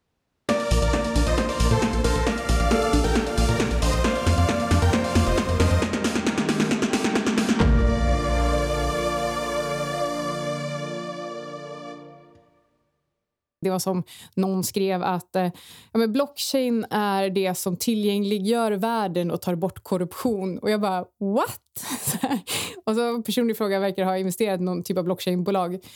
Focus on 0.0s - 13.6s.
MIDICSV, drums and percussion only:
0, 0, Header, 1, 2, 480
1, 0, Start_track
1, 0, Key_signature, -2, "major"
1, 0, Tempo, 444444
1, 528, Time_signature, 4, 2, 24, 8
1, 14715, End_track
2, 0, Start_track
2, 0, Title_t, "Drums"
2, 527, Note_on_c, 9, 38, 46
2, 527, Note_on_c, 9, 42, 90
2, 528, Note_on_c, 9, 36, 113
2, 635, Note_off_c, 9, 38, 0
2, 635, Note_off_c, 9, 42, 0
2, 636, Note_off_c, 9, 36, 0
2, 647, Note_on_c, 9, 42, 49
2, 755, Note_off_c, 9, 42, 0
2, 767, Note_on_c, 9, 46, 105
2, 875, Note_off_c, 9, 46, 0
2, 888, Note_on_c, 9, 42, 52
2, 996, Note_off_c, 9, 42, 0
2, 1008, Note_on_c, 9, 36, 111
2, 1008, Note_on_c, 9, 38, 44
2, 1008, Note_on_c, 9, 42, 85
2, 1116, Note_off_c, 9, 36, 0
2, 1116, Note_off_c, 9, 38, 0
2, 1116, Note_off_c, 9, 42, 0
2, 1128, Note_on_c, 9, 42, 52
2, 1236, Note_off_c, 9, 42, 0
2, 1249, Note_on_c, 9, 46, 101
2, 1357, Note_off_c, 9, 46, 0
2, 1368, Note_on_c, 9, 42, 53
2, 1476, Note_off_c, 9, 42, 0
2, 1488, Note_on_c, 9, 38, 52
2, 1488, Note_on_c, 9, 42, 88
2, 1489, Note_on_c, 9, 36, 109
2, 1596, Note_off_c, 9, 38, 0
2, 1596, Note_off_c, 9, 42, 0
2, 1597, Note_off_c, 9, 36, 0
2, 1607, Note_on_c, 9, 46, 60
2, 1715, Note_off_c, 9, 46, 0
2, 1727, Note_on_c, 9, 46, 104
2, 1835, Note_off_c, 9, 46, 0
2, 1848, Note_on_c, 9, 42, 52
2, 1956, Note_off_c, 9, 42, 0
2, 1967, Note_on_c, 9, 38, 57
2, 1967, Note_on_c, 9, 42, 99
2, 1969, Note_on_c, 9, 36, 118
2, 2075, Note_off_c, 9, 38, 0
2, 2075, Note_off_c, 9, 42, 0
2, 2077, Note_off_c, 9, 36, 0
2, 2087, Note_on_c, 9, 42, 54
2, 2195, Note_off_c, 9, 42, 0
2, 2207, Note_on_c, 9, 46, 104
2, 2315, Note_off_c, 9, 46, 0
2, 2328, Note_on_c, 9, 42, 54
2, 2436, Note_off_c, 9, 42, 0
2, 2447, Note_on_c, 9, 38, 54
2, 2447, Note_on_c, 9, 42, 83
2, 2449, Note_on_c, 9, 36, 121
2, 2555, Note_off_c, 9, 38, 0
2, 2555, Note_off_c, 9, 42, 0
2, 2557, Note_off_c, 9, 36, 0
2, 2567, Note_on_c, 9, 42, 49
2, 2675, Note_off_c, 9, 42, 0
2, 2687, Note_on_c, 9, 46, 106
2, 2689, Note_on_c, 9, 36, 60
2, 2795, Note_off_c, 9, 46, 0
2, 2797, Note_off_c, 9, 36, 0
2, 2808, Note_on_c, 9, 42, 50
2, 2916, Note_off_c, 9, 42, 0
2, 2927, Note_on_c, 9, 38, 59
2, 2927, Note_on_c, 9, 42, 88
2, 2929, Note_on_c, 9, 36, 117
2, 3035, Note_off_c, 9, 38, 0
2, 3035, Note_off_c, 9, 42, 0
2, 3037, Note_off_c, 9, 36, 0
2, 3047, Note_on_c, 9, 42, 49
2, 3155, Note_off_c, 9, 42, 0
2, 3166, Note_on_c, 9, 46, 105
2, 3274, Note_off_c, 9, 46, 0
2, 3286, Note_on_c, 9, 46, 60
2, 3394, Note_off_c, 9, 46, 0
2, 3406, Note_on_c, 9, 38, 65
2, 3406, Note_on_c, 9, 42, 87
2, 3408, Note_on_c, 9, 36, 115
2, 3514, Note_off_c, 9, 38, 0
2, 3514, Note_off_c, 9, 42, 0
2, 3516, Note_off_c, 9, 36, 0
2, 3527, Note_on_c, 9, 42, 53
2, 3635, Note_off_c, 9, 42, 0
2, 3646, Note_on_c, 9, 46, 111
2, 3754, Note_off_c, 9, 46, 0
2, 3766, Note_on_c, 9, 42, 51
2, 3874, Note_off_c, 9, 42, 0
2, 3886, Note_on_c, 9, 38, 74
2, 3886, Note_on_c, 9, 42, 92
2, 3888, Note_on_c, 9, 36, 122
2, 3994, Note_off_c, 9, 38, 0
2, 3994, Note_off_c, 9, 42, 0
2, 3996, Note_off_c, 9, 36, 0
2, 4006, Note_on_c, 9, 42, 53
2, 4114, Note_off_c, 9, 42, 0
2, 4126, Note_on_c, 9, 46, 105
2, 4234, Note_off_c, 9, 46, 0
2, 4246, Note_on_c, 9, 42, 52
2, 4354, Note_off_c, 9, 42, 0
2, 4366, Note_on_c, 9, 38, 73
2, 4366, Note_on_c, 9, 42, 87
2, 4368, Note_on_c, 9, 36, 127
2, 4474, Note_off_c, 9, 38, 0
2, 4474, Note_off_c, 9, 42, 0
2, 4476, Note_off_c, 9, 36, 0
2, 4487, Note_on_c, 9, 42, 47
2, 4595, Note_off_c, 9, 42, 0
2, 4607, Note_on_c, 9, 38, 73
2, 4607, Note_on_c, 9, 46, 108
2, 4715, Note_off_c, 9, 38, 0
2, 4715, Note_off_c, 9, 46, 0
2, 4727, Note_on_c, 9, 42, 48
2, 4835, Note_off_c, 9, 42, 0
2, 4847, Note_on_c, 9, 38, 74
2, 4847, Note_on_c, 9, 42, 85
2, 4848, Note_on_c, 9, 36, 125
2, 4955, Note_off_c, 9, 38, 0
2, 4955, Note_off_c, 9, 42, 0
2, 4956, Note_off_c, 9, 36, 0
2, 4966, Note_on_c, 9, 42, 51
2, 5074, Note_off_c, 9, 42, 0
2, 5086, Note_on_c, 9, 38, 79
2, 5086, Note_on_c, 9, 46, 109
2, 5194, Note_off_c, 9, 38, 0
2, 5194, Note_off_c, 9, 46, 0
2, 5206, Note_on_c, 9, 42, 52
2, 5314, Note_off_c, 9, 42, 0
2, 5325, Note_on_c, 9, 38, 82
2, 5325, Note_on_c, 9, 42, 90
2, 5328, Note_on_c, 9, 36, 124
2, 5433, Note_off_c, 9, 38, 0
2, 5433, Note_off_c, 9, 42, 0
2, 5436, Note_off_c, 9, 36, 0
2, 5446, Note_on_c, 9, 46, 64
2, 5554, Note_off_c, 9, 46, 0
2, 5566, Note_on_c, 9, 38, 88
2, 5566, Note_on_c, 9, 46, 116
2, 5674, Note_off_c, 9, 38, 0
2, 5674, Note_off_c, 9, 46, 0
2, 5686, Note_on_c, 9, 42, 50
2, 5794, Note_off_c, 9, 42, 0
2, 5806, Note_on_c, 9, 38, 90
2, 5806, Note_on_c, 9, 42, 95
2, 5808, Note_on_c, 9, 36, 127
2, 5914, Note_off_c, 9, 38, 0
2, 5914, Note_off_c, 9, 42, 0
2, 5916, Note_off_c, 9, 36, 0
2, 5926, Note_on_c, 9, 42, 51
2, 6034, Note_off_c, 9, 42, 0
2, 6046, Note_on_c, 9, 38, 87
2, 6046, Note_on_c, 9, 46, 117
2, 6154, Note_off_c, 9, 38, 0
2, 6154, Note_off_c, 9, 46, 0
2, 6166, Note_on_c, 9, 42, 52
2, 6274, Note_off_c, 9, 42, 0
2, 6287, Note_on_c, 9, 38, 85
2, 6287, Note_on_c, 9, 42, 85
2, 6288, Note_on_c, 9, 36, 127
2, 6395, Note_off_c, 9, 38, 0
2, 6395, Note_off_c, 9, 42, 0
2, 6396, Note_off_c, 9, 36, 0
2, 6407, Note_on_c, 9, 38, 78
2, 6407, Note_on_c, 9, 42, 48
2, 6515, Note_off_c, 9, 38, 0
2, 6515, Note_off_c, 9, 42, 0
2, 6527, Note_on_c, 9, 38, 97
2, 6527, Note_on_c, 9, 46, 107
2, 6528, Note_on_c, 9, 36, 64
2, 6635, Note_off_c, 9, 38, 0
2, 6635, Note_off_c, 9, 46, 0
2, 6636, Note_off_c, 9, 36, 0
2, 6647, Note_on_c, 9, 38, 83
2, 6647, Note_on_c, 9, 42, 49
2, 6755, Note_off_c, 9, 38, 0
2, 6755, Note_off_c, 9, 42, 0
2, 6767, Note_on_c, 9, 38, 92
2, 6767, Note_on_c, 9, 42, 85
2, 6768, Note_on_c, 9, 36, 127
2, 6875, Note_off_c, 9, 38, 0
2, 6875, Note_off_c, 9, 42, 0
2, 6876, Note_off_c, 9, 36, 0
2, 6887, Note_on_c, 9, 38, 87
2, 6887, Note_on_c, 9, 42, 53
2, 6995, Note_off_c, 9, 38, 0
2, 6995, Note_off_c, 9, 42, 0
2, 7006, Note_on_c, 9, 38, 102
2, 7006, Note_on_c, 9, 46, 107
2, 7114, Note_off_c, 9, 38, 0
2, 7114, Note_off_c, 9, 46, 0
2, 7126, Note_on_c, 9, 38, 89
2, 7126, Note_on_c, 9, 46, 64
2, 7234, Note_off_c, 9, 38, 0
2, 7234, Note_off_c, 9, 46, 0
2, 7247, Note_on_c, 9, 38, 103
2, 7247, Note_on_c, 9, 42, 84
2, 7248, Note_on_c, 9, 36, 121
2, 7355, Note_off_c, 9, 38, 0
2, 7355, Note_off_c, 9, 42, 0
2, 7356, Note_off_c, 9, 36, 0
2, 7367, Note_on_c, 9, 38, 96
2, 7367, Note_on_c, 9, 42, 52
2, 7475, Note_off_c, 9, 38, 0
2, 7475, Note_off_c, 9, 42, 0
2, 7487, Note_on_c, 9, 38, 109
2, 7487, Note_on_c, 9, 46, 113
2, 7595, Note_off_c, 9, 38, 0
2, 7595, Note_off_c, 9, 46, 0
2, 7607, Note_on_c, 9, 38, 90
2, 7607, Note_on_c, 9, 42, 51
2, 7715, Note_off_c, 9, 38, 0
2, 7715, Note_off_c, 9, 42, 0
2, 7727, Note_on_c, 9, 38, 109
2, 7727, Note_on_c, 9, 42, 91
2, 7728, Note_on_c, 9, 36, 127
2, 7835, Note_off_c, 9, 38, 0
2, 7835, Note_off_c, 9, 42, 0
2, 7836, Note_off_c, 9, 36, 0
2, 7847, Note_on_c, 9, 38, 99
2, 7847, Note_on_c, 9, 42, 51
2, 7955, Note_off_c, 9, 38, 0
2, 7955, Note_off_c, 9, 42, 0
2, 7967, Note_on_c, 9, 38, 115
2, 7967, Note_on_c, 9, 46, 111
2, 8075, Note_off_c, 9, 38, 0
2, 8075, Note_off_c, 9, 46, 0
2, 8086, Note_on_c, 9, 38, 97
2, 8086, Note_on_c, 9, 42, 50
2, 8194, Note_off_c, 9, 38, 0
2, 8194, Note_off_c, 9, 42, 0
2, 8208, Note_on_c, 9, 36, 111
2, 8208, Note_on_c, 9, 39, 89
2, 8208, Note_on_c, 9, 43, 107
2, 8316, Note_off_c, 9, 36, 0
2, 8316, Note_off_c, 9, 39, 0
2, 8316, Note_off_c, 9, 43, 0
2, 14715, End_track
0, 0, End_of_file